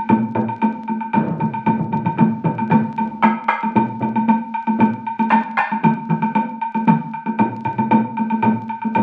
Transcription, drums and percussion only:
0.09 taiko low-mid, taiko high, high woodblock
0.23 taiko high
0.35 taiko low-mid, taiko high, high woodblock
0.48 high woodblock
0.62 taiko high, high woodblock
0.76 taiko high
0.88 taiko high, high woodblock
1.01 taiko high, high woodblock
1.13 taiko, taiko low-mid, taiko mid, taiko high, high woodblock
1.27 taiko low-mid, taiko mid, taiko high
1.39 taiko low-mid, taiko mid, taiko high, high woodblock
1.54 taiko high, high woodblock
1.66 taiko low-mid, taiko mid, taiko high, high woodblock
1.79 taiko low-mid, taiko mid, taiko high
1.92 taiko low-mid, taiko mid, taiko high, high woodblock
2.05 taiko low-mid, taiko mid, taiko high, high woodblock
2.17 taiko low-mid, taiko mid, taiko high, high woodblock
2.44 taiko low-mid, taiko mid, taiko high, high woodblock
2.58 taiko high, high woodblock
2.70 taiko low-mid, taiko mid, taiko high, high woodblock
2.97 taiko, taiko high, high woodblock
3.11 taiko high
3.22 taiko rim, taiko high, high woodblock
3.48 taiko rim, high woodblock
3.63 taiko high, high woodblock
3.75 taiko low-mid, taiko high, high woodblock
4.01 taiko low-mid, taiko high, high woodblock
4.15 taiko high, high woodblock
4.28 taiko high, high woodblock
4.54 high woodblock
4.67 taiko high, high woodblock
4.79 taiko low-mid, taiko high, high woodblock
5.07 high woodblock
5.19 taiko high, high woodblock
5.31 taiko rim, taiko high, high woodblock
5.58 taiko rim, high woodblock
5.71 taiko high, high woodblock
5.83 taiko mid, taiko high, high woodblock
6.09 taiko mid, taiko high, high woodblock
6.22 taiko high, high woodblock
6.35 taiko high, high woodblock
6.61 high woodblock
6.74 taiko high, high woodblock
6.87 taiko mid, taiko high, high woodblock
7.14 high woodblock
7.26 taiko high, high woodblock
7.39 taiko low-mid, taiko high, high woodblock
7.65 taiko low-mid, high woodblock
7.78 taiko low-mid, taiko high, high woodblock
7.91 taiko low-mid, taiko high, high woodblock
8.17 taiko high, high woodblock
8.30 taiko high, high woodblock
8.43 taiko low-mid, taiko high, high woodblock
8.69 high woodblock
8.82 taiko high, high woodblock
8.95 taiko low-mid, taiko high, high woodblock

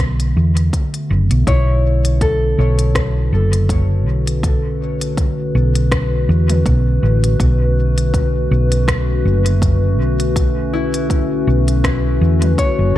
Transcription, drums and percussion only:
0.20 closed hi-hat
0.57 closed hi-hat
0.73 kick, closed hi-hat
0.94 closed hi-hat
1.31 closed hi-hat
1.47 kick, closed hi-hat
2.05 closed hi-hat
2.21 kick, closed hi-hat
2.79 closed hi-hat
2.95 kick, cross-stick, closed hi-hat
3.53 closed hi-hat
3.69 kick, closed hi-hat
4.27 closed hi-hat
4.43 kick, closed hi-hat
5.01 closed hi-hat
5.17 kick, closed hi-hat
5.75 closed hi-hat
5.92 kick, cross-stick, closed hi-hat
6.50 closed hi-hat, mid tom
6.66 kick, closed hi-hat
7.24 closed hi-hat
7.40 kick, closed hi-hat
7.98 closed hi-hat
8.14 kick, closed hi-hat
8.72 closed hi-hat
8.88 kick, cross-stick, closed hi-hat
9.46 closed hi-hat
9.62 kick, closed hi-hat
10.20 closed hi-hat
10.36 kick, closed hi-hat
10.94 closed hi-hat
11.10 kick, closed hi-hat
11.68 closed hi-hat
11.84 kick, cross-stick, closed hi-hat
12.42 closed hi-hat, mid tom
12.58 kick, closed hi-hat

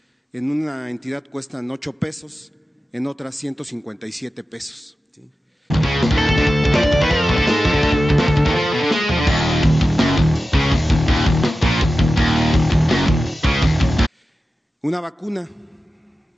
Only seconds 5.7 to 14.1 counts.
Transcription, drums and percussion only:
5.74 kick
5.83 kick
6.02 snare, open hi-hat
6.11 kick
6.29 kick
6.38 kick, open hi-hat
6.47 kick
6.65 kick
6.74 snare, open hi-hat
6.83 kick
6.93 kick
7.02 kick
7.11 kick, open hi-hat
7.29 kick
7.38 kick
7.47 snare, open hi-hat
7.65 kick
7.74 kick
7.83 kick, open hi-hat
7.92 kick
8.10 kick
8.18 snare, open hi-hat
8.28 kick
8.37 kick
8.46 kick
8.91 snare
9.09 floor tom
9.27 kick, crash
9.45 open hi-hat
9.63 kick, open hi-hat
9.81 kick, open hi-hat
9.99 snare
10.18 kick, open hi-hat
10.35 open hi-hat
10.53 kick, open hi-hat
10.72 kick, open hi-hat
10.90 kick, open hi-hat
11.08 kick, open hi-hat
11.26 kick, open hi-hat
11.43 snare, open hi-hat
11.61 kick, open hi-hat
11.81 kick, open hi-hat
11.99 kick, open hi-hat
12.18 kick, open hi-hat
12.36 open hi-hat
12.54 kick, open hi-hat
12.72 kick, open hi-hat
12.91 snare, open hi-hat
13.08 kick, open hi-hat
13.26 open hi-hat
13.44 kick
13.62 kick, open hi-hat
13.81 kick, open hi-hat
13.99 kick, open hi-hat

